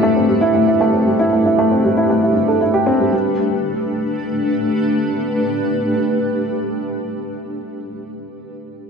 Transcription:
0.00 0.29 G3 medium
0.00 0.03 A3 medium
0.00 3.12 A3 medium
0.00 0.15 A3 medium
0.00 0.16 C4 medium
0.00 3.13 D4 medium
0.00 0.41 E4 medium
0.00 3.13 G4 medium
0.00 3.13 B4 medium
0.16 0.28 C4 medium
0.29 0.41 G3 medium
0.41 0.49 E4 medium
0.54 0.67 A3 medium
0.67 0.79 E4 medium
0.81 0.93 A3 medium
0.94 1.06 C4 medium
1.07 1.19 G3 medium
1.19 1.27 E4 medium
1.33 1.45 A3 medium
1.46 1.58 E4 medium
1.58 1.70 A3 medium
1.71 1.83 C4 medium
1.84 1.96 G3 medium
1.97 2.04 E4 medium
2.10 2.22 A3 medium
2.22 2.33 E4 medium
2.35 2.47 E4 medium
2.48 2.60 A4 medium
2.61 2.73 E4 medium
2.74 2.86 G4 medium
2.86 2.94 C4 medium
3.00 3.11 G3 medium
3.12 3.37 G3 medium
3.12 7.79 A3 medium
3.21 7.87 D4 medium
3.29 7.94 G4 medium
3.37 8.02 B4 medium

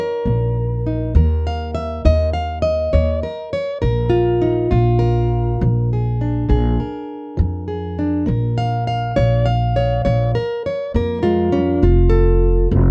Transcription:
0.00 0.85 D#4 soft
0.00 1.15 A#4 medium
0.00 0.56 C#5 medium
0.25 1.11 A#1 medium
0.25 0.81 A#3 medium
0.86 1.13 D#4 soft
1.15 2.00 D#2 loud
1.15 1.69 D#3 medium
1.15 2.93 A#4 soft
1.47 1.74 F5 medium
1.75 2.05 E5 medium
2.05 2.90 D#2 loud
2.05 2.58 D#4 medium
2.05 2.33 D#5 medium
2.33 2.62 F5 medium
2.62 3.52 D#5 loud
2.93 3.21 D#2 loud
2.93 3.48 D#3 medium
2.93 3.23 C#5 medium
3.23 3.53 A#4 medium
3.53 3.81 C#5 medium
3.82 4.68 A#1 medium
3.82 4.36 D#4 medium
3.82 4.70 A#4 medium
4.10 4.70 F4 medium
4.42 4.72 D#4 medium
4.71 5.57 A#1 medium
4.71 5.25 A#2 medium
4.71 5.60 F4 medium
4.99 5.89 A#4 loud
5.61 6.46 A#1 loud
5.61 6.15 F3 medium
5.93 6.49 G#4 soft
6.21 7.98 D4 soft
6.49 6.77 A#1 medium
6.49 7.03 A#2 medium
6.49 7.67 G#4 soft
6.80 8.24 A#4 medium
7.37 8.24 F2 medium
7.37 7.91 F3 medium
7.68 8.24 G#4 soft
7.99 8.24 D4 soft
8.26 9.13 A#1 medium
8.26 8.80 A#3 medium
8.26 9.16 A#4 medium
8.58 8.86 F5 medium
8.87 9.44 F5 medium
9.16 10.02 A#1 medium
9.16 9.70 D4 medium
9.16 9.46 C#5 loud
9.46 10.35 F5 medium
9.76 10.04 C#5 medium
10.05 10.33 A#1 medium
10.05 10.59 A#3 medium
10.05 10.35 C#5 medium
10.35 10.64 A#4 medium
10.66 10.95 C#5 medium
10.94 11.79 F2 medium
10.94 11.23 A#3 medium
10.94 11.84 A#4 medium
11.23 11.53 G#3 medium
11.23 11.82 F4 medium
11.52 11.58 G3 medium
11.52 11.82 C#4 medium
11.83 12.67 F1 loud
11.83 12.71 F4 medium
12.10 12.70 A4 loud
12.71 12.91 F1 loud
12.71 12.91 A4 medium

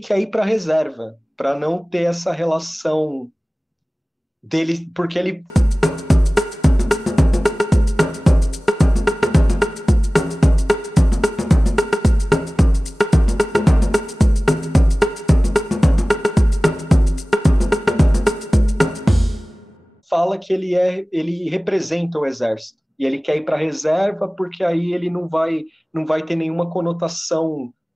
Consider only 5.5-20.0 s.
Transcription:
5.56 kick medium
5.56 high conga medium
5.56 shaker medium
5.71 shaker medium
5.83 cross-stick medium
5.83 low conga medium
5.83 shaker medium
5.98 shaker soft
6.10 kick loud
6.10 low conga medium
6.10 shaker medium
6.26 shaker medium
6.37 cross-stick loud
6.37 shaker medium
6.51 shaker soft
6.64 kick loud
6.64 low conga medium
6.64 shaker medium
6.79 high conga medium
6.79 shaker medium
6.91 cross-stick medium
6.91 shaker medium
7.06 high conga medium
7.06 shaker medium
7.18 kick loud
7.18 low conga medium
7.18 shaker medium
7.33 high conga medium
7.33 shaker medium
7.45 cross-stick medium
7.45 shaker loud
7.60 cross-stick medium
7.60 shaker medium
7.72 kick medium
7.72 high conga medium
7.72 shaker medium
7.87 shaker medium
7.99 cross-stick medium
7.99 low conga medium
7.99 shaker medium
8.14 shaker soft
8.26 kick loud
8.26 low conga medium
8.26 shaker medium
8.42 shaker medium
8.53 shaker medium
8.68 cross-stick medium
8.68 shaker medium
8.80 kick loud
8.80 low conga medium
8.80 shaker medium
8.96 high conga medium
8.96 shaker medium
9.07 cross-stick medium
9.07 shaker medium
9.22 cross-stick medium
9.22 high conga medium
9.22 shaker medium
9.35 kick loud
9.35 low conga medium
9.35 shaker medium
9.50 high conga medium
9.50 shaker medium
9.62 cross-stick medium
9.62 shaker medium
9.76 shaker medium
9.88 kick medium
9.88 high conga medium
9.88 shaker medium
10.04 shaker medium
10.15 cross-stick medium
10.15 low conga medium
10.15 shaker medium
10.30 shaker soft
10.43 kick loud
10.43 low conga medium
10.43 shaker medium
10.58 shaker medium
10.69 cross-stick medium
10.69 shaker medium
10.84 shaker medium
10.96 kick loud
10.96 low conga medium
10.96 shaker medium
11.12 high conga medium
11.12 shaker medium
11.24 cross-stick medium
11.24 shaker medium
11.39 high conga medium
11.39 shaker medium
11.51 kick loud
11.51 low conga medium
11.51 shaker medium
11.66 high conga medium
11.66 shaker medium
11.78 cross-stick medium
11.78 shaker medium
11.93 cross-stick medium
11.93 shaker medium
12.05 kick medium
12.05 high conga medium
12.05 shaker medium
12.20 shaker medium
12.32 cross-stick medium
12.32 low conga medium
12.32 shaker medium
12.47 shaker soft
12.59 kick loud
12.59 low conga medium
12.59 shaker medium
12.74 shaker medium
12.86 shaker medium
13.00 cross-stick medium
13.00 shaker soft
13.13 kick loud
13.13 low conga medium
13.13 shaker medium
13.28 high conga medium
13.28 shaker medium
13.40 cross-stick medium
13.40 shaker medium
13.55 cross-stick medium
13.55 high conga medium
13.55 shaker medium
13.67 kick loud
13.67 low conga medium
13.67 shaker medium
13.82 high conga medium
13.82 shaker medium
13.94 cross-stick medium
13.94 shaker medium
14.09 shaker medium
14.21 kick medium
14.21 high conga medium
14.21 shaker medium
14.36 shaker medium
14.48 cross-stick medium
14.48 low conga medium
14.48 shaker medium
14.63 shaker soft
14.75 kick loud
14.75 low conga medium
14.75 shaker medium
14.90 shaker medium
15.02 cross-stick loud
15.02 shaker medium
15.16 shaker medium
15.29 kick loud
15.29 low conga medium
15.29 shaker medium
15.44 high conga medium
15.44 shaker medium
15.56 cross-stick medium
15.56 shaker medium
15.71 high conga medium
15.71 shaker medium
15.83 kick loud
15.83 low conga medium
15.83 shaker medium
15.98 high conga medium
15.98 shaker medium
16.10 cross-stick medium
16.10 shaker loud
16.25 cross-stick medium
16.25 shaker medium
16.37 kick loud
16.37 high conga medium
16.37 shaker medium
16.52 shaker medium
16.64 cross-stick medium
16.64 low conga medium
16.64 shaker medium
16.79 shaker soft
16.91 kick loud
16.91 low conga medium
16.91 shaker medium
17.07 shaker medium
17.18 shaker medium
17.33 cross-stick medium
17.33 shaker medium
17.45 kick loud
17.45 low conga medium
17.45 shaker medium
17.60 high conga medium
17.60 shaker medium
17.72 cross-stick medium
17.72 shaker medium
17.87 cross-stick medium
17.87 high conga medium
17.87 shaker medium
17.99 kick loud
17.99 low conga medium
17.99 shaker medium
18.14 high conga medium
18.14 shaker medium
18.27 cross-stick medium
18.27 shaker loud
18.41 shaker medium
18.53 kick medium
18.53 high conga medium
18.53 shaker medium
18.68 shaker medium
18.80 cross-stick medium
18.80 low conga medium
18.80 shaker medium
18.95 shaker soft
19.07 kick loud
19.07 floor tom loud
19.07 open hi-hat medium
19.07 high conga medium

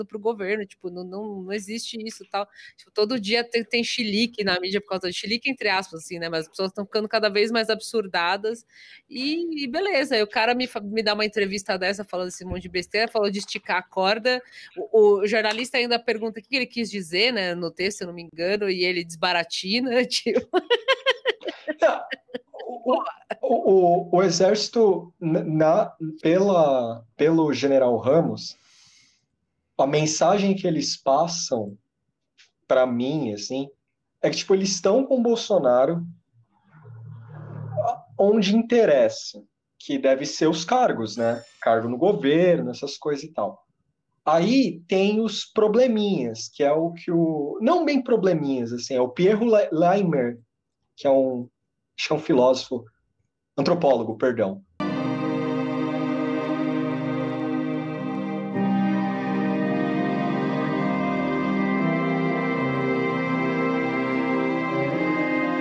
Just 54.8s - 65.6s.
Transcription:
54.80 54.95 G2 soft
54.80 54.95 D4 soft
54.80 55.12 D#4 soft
54.80 54.95 F4 soft
54.80 54.95 B4 soft
54.89 56.11 C2 soft
54.89 58.33 C3 soft
54.89 58.53 C3 soft
54.89 58.28 D#3 soft
54.89 58.19 D#3 soft
54.89 58.16 C4 soft
54.89 58.32 D#4 soft
54.89 58.29 G4 soft
54.89 58.29 C5 soft
54.89 57.31 C5 soft
55.22 56.44 C5 soft
55.53 56.13 D#4 soft
55.83 56.36 D4 soft
56.14 59.38 D#4 soft
56.45 57.03 C5 soft
56.75 57.25 D5 soft
57.04 57.63 C5 soft
57.34 59.65 C4 soft
57.64 58.24 C5 soft
57.95 59.10 G3 soft
58.26 58.81 C5 soft
58.51 59.61 C2 medium
58.51 60.78 C3 medium
58.51 60.16 C3 medium
58.51 60.69 D#3 medium
58.51 64.93 G3 medium
58.51 59.61 G3 medium
58.51 64.75 C4 medium
58.51 59.06 D#4 medium
58.51 61.73 D#4 medium
58.51 64.87 G4 medium
58.51 60.70 D#5 medium
58.51 59.59 G5 medium
58.55 59.61 C5 soft
58.82 61.01 C5 soft
59.09 59.93 G3 soft
59.09 61.73 D#4 soft
59.39 60.48 D#4 soft
59.65 60.74 D2 medium
59.65 60.47 F3 medium
59.65 60.20 C4 soft
59.65 60.73 C5 soft
59.65 60.47 F5 medium
59.94 61.26 G3 soft
60.21 64.11 C4 soft
60.45 60.74 D#3 medium
60.45 60.73 D#5 medium
60.50 61.82 D#4 soft
60.72 61.75 D#2 medium
60.72 61.82 D#3 medium
60.72 61.75 F3 medium
60.72 61.75 G3 soft
60.72 61.76 C5 medium
60.72 64.88 C5 medium
60.72 61.46 F5 medium
61.02 62.02 C5 soft
61.27 64.96 G3 soft
61.53 62.54 G4 soft
61.76 64.92 E2 medium
61.76 62.03 E3 medium
61.76 64.97 E3 medium
61.76 64.75 A#3 medium
61.76 62.80 C4 medium
61.76 62.80 G4 medium
61.76 63.86 C5 soft
61.76 62.01 E5 medium
62.02 62.28 F3 medium
62.02 65.16 C5 soft
62.02 62.29 F5 medium
62.28 62.55 E3 medium
62.28 63.09 A#3 soft
62.28 62.54 E5 medium
62.55 62.82 C#3 medium
62.55 63.62 G4 soft
62.55 62.82 C#5 medium
62.81 64.67 C3 medium
62.81 63.35 C4 medium
62.81 63.36 E4 soft
62.81 64.88 G4 medium
62.81 64.62 C5 medium
63.10 64.96 A#3 soft
63.36 63.89 E4 medium
63.36 63.88 E4 soft
63.63 64.15 G4 soft
63.89 64.40 E4 soft
63.89 64.90 E4 medium
63.89 64.41 A#4 medium
64.16 64.66 G4 medium
64.42 64.96 E4 soft
64.42 64.91 C5 soft
64.67 64.92 C#3 medium
64.67 64.96 G4 soft
64.67 64.92 C#5 medium
64.91 65.61 F2 medium
64.91 65.17 D#3 medium
64.91 65.61 F3 medium
64.91 65.61 C4 medium
64.91 65.61 D#4 medium
64.91 65.61 G#4 medium
64.91 65.61 C5 medium
64.91 65.17 D#5 medium
65.17 65.42 D3 medium
65.17 65.61 C5 soft
65.17 65.42 D5 medium
65.42 65.61 F3 medium
65.42 65.61 F4 soft
65.42 65.61 F5 medium

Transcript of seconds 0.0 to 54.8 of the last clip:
para o governo, tipo, não, não, não existe isso tal. Tipo, todo dia tem, tem chilique na mídia por causa de chilique, entre aspas, assim, né? Mas as pessoas estão ficando cada vez mais absurdadas. E, e beleza, aí o cara me, me dá uma entrevista dessa falando esse monte de besteira, falou de esticar a corda. O, o jornalista ainda pergunta o que ele quis dizer, né, no texto, se eu não me engano, e ele desbaratina, tipo. O, o, o, exército, na, pela, pelo general Ramos, a mensagem que eles passam para mim, assim, é que tipo, eles estão com Bolsonaro onde interessa, que deve ser os cargos, né? Cargo no governo, essas coisas e tal. Aí tem os probleminhas, que é o que o. Não bem probleminhas, assim, é o Pierre Leimer, que é um é um filósofo, antropólogo, perdão.